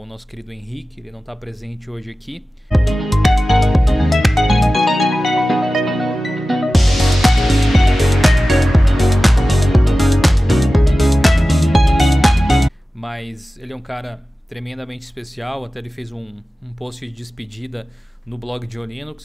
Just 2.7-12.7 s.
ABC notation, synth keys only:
X:1
M:4/4
L:1/16
Q:1/4=120
K:F#mix
V:1 name="Synth keys"
[G,^B,DG]4 z2 [G,B,DA]4 z3 [G,B,DG]2 z | [F,B,DF] z [F,B,DF]2 z2 [F,B,DG]4 z6 | [A,CDF] z [A,CDF]2 z [A,CDG]2 z [A,CDF] z [A,CDG]2 z2 [A,CDF] z | [A,CDF] z [A,CDF]2 z [A,CDF]2 z [A,CDF] z [A,CDG]2 z2 [A,CDF] z |
[CDEG] z [CDEG]2 z [CDEG]2 z [CDEG] z [CDEG]2 z2 [CDEG] z |]